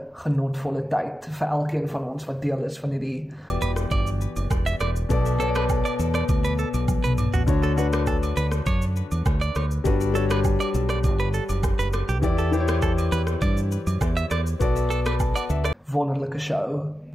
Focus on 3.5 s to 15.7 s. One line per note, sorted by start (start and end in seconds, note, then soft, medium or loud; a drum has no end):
3.50 5.12 E3 medium
3.50 5.10 B3 medium
3.50 5.12 F#4 medium
3.50 5.12 G4 medium
3.50 5.12 D5 loud
3.62 3.84 E1 medium
3.62 3.71 B4 medium
3.62 shaker medium
3.76 cross-stick medium
3.76 shaker medium
3.91 4.26 G1 medium
3.91 4.09 D5 medium
3.91 kick loud
3.91 high agogo medium
3.91 shaker medium
4.07 shaker medium
4.21 shaker medium
4.36 4.47 F#1 medium
4.36 high agogo medium
4.36 shaker soft
4.50 4.73 E1 medium
4.50 kick loud
4.50 cross-stick medium
4.50 low woodblock medium
4.50 shaker medium
4.66 4.75 E5 medium
4.66 shaker medium
4.80 5.03 E1 medium
4.80 4.90 D5 medium
4.80 cross-stick medium
4.80 high agogo medium
4.80 shaker medium
4.96 shaker soft
5.09 5.81 B1 loud
5.09 5.37 B2 medium
5.09 5.38 B3 medium
5.09 5.38 A4 medium
5.09 5.39 D5 loud
5.09 kick loud
5.09 shaker medium
5.26 shaker medium
5.39 6.51 B2 medium
5.39 6.51 B3 medium
5.39 5.49 A4 medium
5.39 6.51 A4 medium
5.39 5.47 C#5 medium
5.39 shaker medium
5.48 6.55 D5 loud
5.55 5.64 B4 medium
5.55 cross-stick loud
5.55 high agogo medium
5.55 shaker medium
5.69 kick medium
5.69 low woodblock medium
5.69 shaker medium
5.85 5.94 D5 medium
5.85 high agogo medium
5.85 shaker medium
5.99 6.22 E2 medium
5.99 shaker medium
6.14 6.23 D5 medium
6.14 cross-stick medium
6.14 shaker medium
6.29 6.63 D2 medium
6.29 kick loud
6.29 high agogo medium
6.29 shaker medium
6.44 6.53 B4 medium
6.44 shaker medium
6.59 6.68 A4 medium
6.59 shaker soft
6.74 6.97 B1 medium
6.74 high agogo medium
6.74 shaker soft
6.88 kick loud
6.88 high tom medium
6.88 low woodblock medium
6.88 shaker medium
7.04 7.26 B1 medium
7.04 7.12 B4 medium
7.04 mid tom medium
7.04 shaker medium
7.18 mid tom medium
7.18 high agogo medium
7.18 shaker medium
7.34 7.44 A1 medium
7.34 7.42 F#4 medium
7.34 floor tom medium
7.34 shaker soft
7.47 8.33 D2 loud
7.47 7.75 D3 medium
7.47 7.75 D4 medium
7.47 7.76 F#4 medium
7.47 7.76 C#5 loud
7.47 kick loud
7.47 shaker medium
7.63 7.72 A4 medium
7.63 shaker medium
7.76 8.88 D3 medium
7.76 8.89 D4 medium
7.76 7.87 F#4 medium
7.76 8.89 F#4 medium
7.76 8.89 B4 loud
7.76 shaker medium
7.93 cross-stick loud
7.93 high agogo medium
7.93 shaker medium
8.07 8.16 A4 medium
8.07 kick medium
8.07 low woodblock medium
8.07 shaker medium
8.23 high agogo medium
8.23 shaker medium
8.37 8.60 D2 medium
8.37 8.46 B4 medium
8.37 shaker medium
8.52 cross-stick medium
8.52 shaker medium
8.66 9.01 F#2 medium
8.66 8.84 C#5 medium
8.66 kick loud
8.66 high agogo medium
8.66 shaker medium
8.82 shaker medium
8.96 shaker soft
9.11 9.23 E2 medium
9.11 high agogo medium
9.11 shaker soft
9.26 9.49 D2 medium
9.26 kick loud
9.26 cross-stick medium
9.26 low woodblock medium
9.26 shaker medium
9.41 9.56 D5 medium
9.41 shaker medium
9.55 9.78 D2 medium
9.55 9.65 C#5 medium
9.55 cross-stick medium
9.55 high agogo medium
9.55 shaker medium
9.71 shaker soft
9.84 10.57 G1 loud
9.84 10.12 G3 medium
9.84 10.13 D4 medium
9.84 10.13 F#4 medium
9.84 10.14 B4 loud
9.84 kick loud
9.84 shaker medium
10.01 shaker medium
10.14 11.26 G3 medium
10.14 11.26 D4 medium
10.14 11.27 F#4 medium
10.14 10.24 A4 medium
10.14 11.27 C#5 loud
10.14 shaker medium
10.30 10.39 B4 medium
10.30 cross-stick loud
10.30 high agogo medium
10.30 shaker medium
10.44 kick medium
10.44 low woodblock medium
10.44 shaker medium
10.60 10.69 D5 medium
10.60 high agogo medium
10.60 shaker medium
10.74 11.06 B1 loud
10.74 shaker medium
10.89 10.98 D5 medium
10.89 cross-stick medium
10.89 shaker medium
11.04 11.39 G1 medium
11.04 kick loud
11.04 high agogo medium
11.04 shaker medium
11.19 11.28 B4 medium
11.19 shaker medium
11.34 11.43 A4 medium
11.34 shaker medium
11.49 11.72 F#1 medium
11.49 high agogo medium
11.49 shaker medium
11.63 kick loud
11.63 cross-stick medium
11.63 low woodblock medium
11.63 shaker medium
11.79 12.02 F#1 medium
11.79 11.88 B4 medium
11.79 shaker medium
11.93 cross-stick medium
11.93 high agogo medium
11.93 shaker medium
12.09 12.23 B1 medium
12.09 12.17 G4 medium
12.09 shaker soft
12.22 13.08 E2 loud
12.22 12.50 E3 medium
12.22 12.51 E4 medium
12.22 12.51 G4 medium
12.22 12.51 D5 loud
12.22 kick loud
12.22 shaker medium
12.38 12.53 A4 medium
12.38 shaker medium
12.52 13.64 E3 medium
12.52 13.64 E4 medium
12.52 12.62 G4 medium
12.52 13.64 G4 medium
12.52 12.60 C5 medium
12.52 shaker medium
12.61 13.68 C#5 loud
12.68 cross-stick loud
12.68 high agogo medium
12.68 shaker medium
12.82 12.92 A4 medium
12.82 kick medium
12.82 low woodblock medium
12.82 shaker medium
12.98 high agogo medium
12.98 shaker medium
13.12 13.35 E2 loud
13.12 13.21 B4 medium
13.12 shaker medium
13.27 cross-stick medium
13.27 shaker medium
13.42 13.76 G2 loud
13.42 13.60 D5 medium
13.42 kick loud
13.42 high agogo medium
13.42 shaker medium
13.57 shaker medium
13.72 shaker medium
13.87 13.98 F#2 medium
13.87 high agogo medium
13.87 shaker medium
14.01 14.24 E2 medium
14.01 kick loud
14.01 cross-stick medium
14.01 low woodblock medium
14.01 shaker medium
14.17 14.25 E5 medium
14.17 shaker medium
14.31 14.54 E2 medium
14.31 14.40 D5 medium
14.31 cross-stick medium
14.31 high agogo medium
14.31 shaker medium
14.46 shaker soft
14.59 15.32 B1 loud
14.59 14.88 B3 medium
14.59 14.88 F#4 medium
14.59 14.89 A4 medium
14.59 14.89 D5 loud
14.59 kick loud
14.59 shaker medium
14.76 shaker medium
14.90 15.00 A4 medium
14.90 shaker medium
15.06 15.14 B4 medium
15.06 15.19 B5 medium
15.06 cross-stick loud
15.06 high agogo medium
15.06 shaker medium
15.20 15.35 A5 medium
15.20 kick medium
15.20 low woodblock medium
15.20 shaker medium
15.36 15.44 D5 medium
15.36 15.49 F#5 medium
15.36 high agogo medium
15.36 shaker medium
15.50 15.73 D2 medium
15.50 15.64 E5 medium
15.50 shaker medium
15.64 15.73 D5 medium
15.64 cross-stick medium
15.64 shaker medium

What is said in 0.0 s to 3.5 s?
genotvolle tyd vir elkeen van ons wat deel is van hierdie